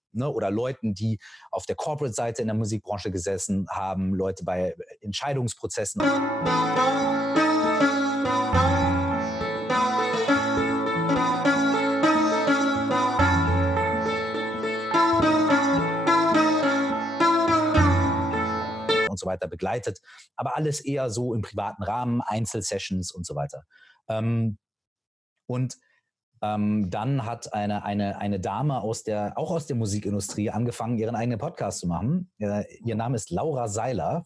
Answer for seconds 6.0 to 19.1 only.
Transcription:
Already playing: tanpura A2 E3 A3
6.03 sitar C#4
6.17 tabla na
6.40 tanpura E3
6.45 sitar B3 A4, tabla ke
6.75 sitar C4 A4, tabla tin
6.91 sitar C#4
7.01 tanpura A3, tabla na
7.35 sitar D#4 A4, tabla na
7.63 tanpura A3, sitar A4, tabla na
7.80 sitar C#4
7.93 tabla te
8.23 tanpura A2, sitar B3, tabla te
8.53 tanpura E3, sitar C#4, tabla na, tabla ge
8.82 tabla ge
9.11 tanpura A3, tabla na
9.41 sitar A4, tabla ke
9.55 tabla te
9.70 sitar B3, tabla te
9.75 tanpura A3
9.98 sitar A4, tabla te
10.13 sitar A3
10.28 sitar C#4, tabla na
10.35 tanpura A2
10.57 sitar A4, tabla ke
10.86 sitar A4, tabla te
10.95 tanpura E3
11.01 tabla te
11.09 sitar C#4
11.16 sitar B3, tabla ke
11.30 tabla te
11.45 sitar C#4, tabla tin
11.55 tanpura A3
11.74 sitar A4, tabla na
12.03 sitar D#4, tabla na
12.14 tanpura A3
12.32 sitar A4, tabla na
12.47 sitar C#4
12.61 tabla te
12.75 tanpura A2
12.90 sitar B3, tabla te
13.19 sitar C#4, tabla na, tabla ge
13.33 tanpura E3
13.47 sitar A4, tabla ge
13.77 sitar A4, tabla na
13.93 tanpura A3
14.06 sitar A4, tabla te
14.34 sitar A4, tabla te
14.53 tanpura A3
14.63 sitar A4, tabla te
14.91 sitar E4, tabla na
15.12 tanpura A2
15.20 sitar D#4, tabla ke
15.49 sitar C#4, tabla na
15.72 tanpura E3
15.78 sitar A4, tabla ke
16.06 sitar E4, tabla tin
16.31 tanpura A3, sitar D#4
16.36 tabla na
16.63 sitar C#4, tabla na
16.89 tanpura A3, tabla na
17.20 sitar E4, tabla te
17.48 tanpura A2, sitar D#4, tabla te
17.74 tanpura E3, sitar C#4, tabla na, tabla ge
18.06 tabla ge
18.33 tanpura A3, sitar A4, tabla na
18.62 tabla te
18.89 sitar A4, tabla te
18.93 tanpura A3

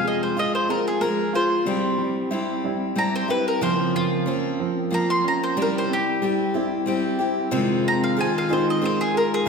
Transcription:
Already playing: steel-string acoustic guitar F2 C3 F3 G#3 F4 G#4
0.04 upright piano G#3, mandolin D#5
0.23 mandolin C5
0.36 steel-string acoustic guitar F3 G#3 F4 G#4, upright piano F4, mandolin D#5
0.55 mandolin C5
0.69 steel-string acoustic guitar F3 G#3 F4 G#4, upright piano G#3 C4 F4, mandolin A#4
0.88 mandolin G#4
1.01 steel-string acoustic guitar F3 G#3 F4 G#4, upright piano G#3, mandolin A#4
1.33 steel-string acoustic guitar F3 G#3 F4 G#4, upright piano F4, mandolin C5
1.65 steel-string acoustic guitar C3 G3 C4 E4 G4, upright piano G3
1.98 upright piano G3
2.31 steel-string acoustic guitar G3 C4 E4 G4, upright piano E4
2.64 upright piano G3 C4 E4
2.96 steel-string acoustic guitar G3 C4 E4 G4, upright piano G3, mandolin A#5
3.15 mandolin C5
3.28 steel-string acoustic guitar C4 E4 G4, upright piano E4, mandolin B4
3.48 mandolin A#4
3.61 steel-string acoustic guitar C#3 F3 A#3 C4 A#4, upright piano F3, mandolin C5
3.95 upright piano F3, mandolin F4
4.26 steel-string acoustic guitar F3 A#3 C4 A#4, upright piano C#4
4.60 upright piano F3 C4
4.90 steel-string acoustic guitar F3 A#3 C4 A#4, upright piano F3, mandolin A#5
5.10 mandolin C6
5.24 upright piano C#4, mandolin A#5
5.44 mandolin C5
5.56 steel-string acoustic guitar C3 G3 C4 E4 G4, upright piano G3
5.62 mandolin A#4
5.78 mandolin C5
5.90 upright piano C4, mandolin G4
6.22 steel-string acoustic guitar G3 C4 E4 G4, upright piano G4
6.54 upright piano C4 E4 G4, steel-string acoustic guitar C4 E4 G4
6.86 steel-string acoustic guitar G3 C4 E4 G4, upright piano C4
7.19 steel-string acoustic guitar C4 E4 G4, upright piano G4
7.51 steel-string acoustic guitar F2 C3 D#3 G#3 C4 F4, string section D#3 G#3 F4, upright piano C4
7.85 upright piano C4, mandolin A#5
8.04 mandolin F5
8.17 steel-string acoustic guitar D#3 G#3 C4 F4, upright piano G#4, mandolin G#5
8.38 mandolin F5
8.49 steel-string acoustic guitar D#3 G#3 C4 F4, upright piano C4 D#4 G#4, mandolin C5
8.70 mandolin D#5
8.82 steel-string acoustic guitar D#3 G#3 C4 F4, upright piano C4, mandolin C5
9.01 mandolin G#4
9.14 upright piano G#4, mandolin A#4
9.34 mandolin G#4

